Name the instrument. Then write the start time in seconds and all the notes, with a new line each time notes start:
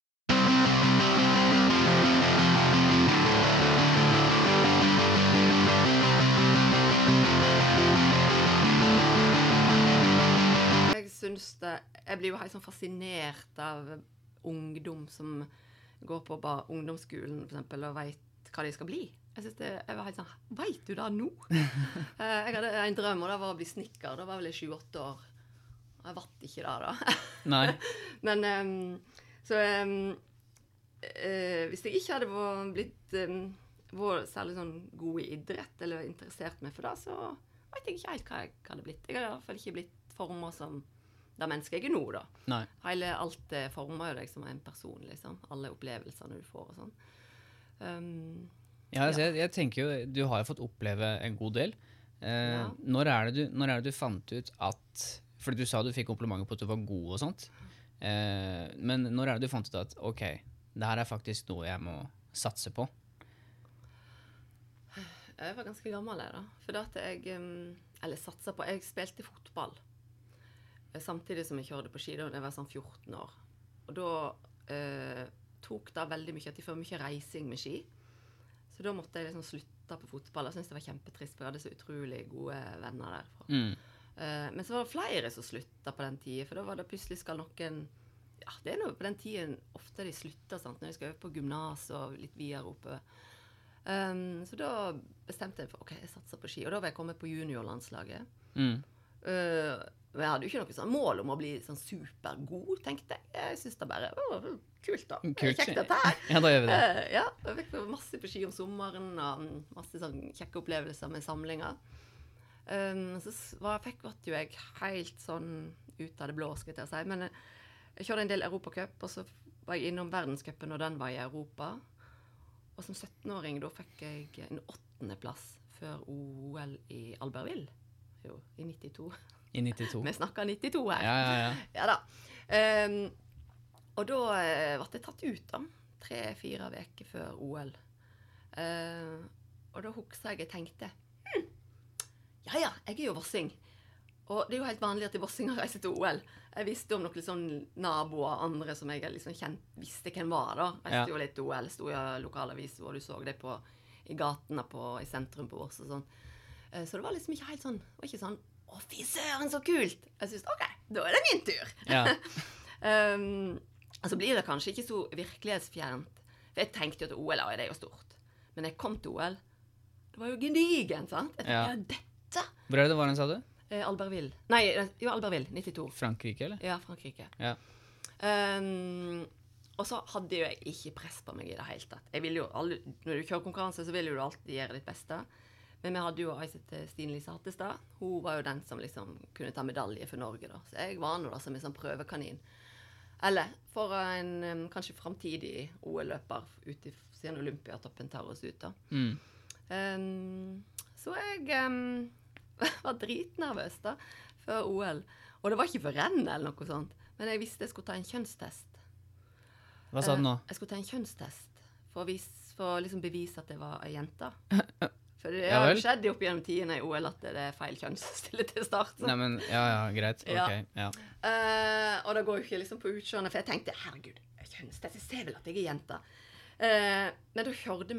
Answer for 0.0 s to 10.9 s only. overdriven electric guitar
0.30 C3 G3 C4
0.47 C3 G3 C4
0.65 C3 G3 C4
0.82 C3 G3 C4
1.00 C3 G3 C4
1.17 C3 G3 C4
1.34 C3 G3 C4
1.51 C3 G3 C4
1.68 F2 C3 F3
1.86 F2 C3 F3
2.03 F2 C3 F3
2.21 F2 C3 F3
2.38 F2 C3 F3
2.55 F2 C3 F3
2.73 F2 C3 F3
2.90 F2 C3 F3
3.07 D2 A2 D3
3.25 D2 A2 D3
3.42 D2 A2 D3
3.60 D2 A2 D3
3.77 D2 A2 D3
3.95 D2 A2 D3
4.12 D2 A2 D3
4.29 D2 A2 D3
4.46 G2 D3 G3
4.64 G2 D3 G3
4.81 G2 D3 G3
4.98 G2 D3 G3
5.16 G2 D3 G3
5.34 G2 D3 G3
5.50 G2 D3 G3
5.67 G2 D3 G3
5.85 C3 G3 C4
6.02 C3 G3 C4
6.19 C3 G3 C4
6.37 C3 G3 C4
6.55 C3 G3 C4
6.72 C3 G3 C4
6.90 C3 G3 C4
7.07 C3 G3 C4
7.24 F2 C3 F3
7.42 F2 C3 F3
7.59 F2 C3 F3
7.76 F2 C3 F3
7.95 F2 C3 F3
8.12 F2 C3 F3
8.29 F2 C3 F3
8.46 F2 C3 F3
8.64 D2 A2 D3
8.81 D2 A2 D3
8.98 D2 A2 D3
9.15 D2 A2 D3
9.33 D2 A2 D3
9.51 D2 A2 D3
9.68 D2 A2 D3
9.85 D2 A2 D3
10.02 G2 D3 G3
10.20 G2 D3 G3
10.37 G2 D3 G3
10.54 G2 D3 G3
10.72 G2 D3 G3
10.88 G2 D3 G3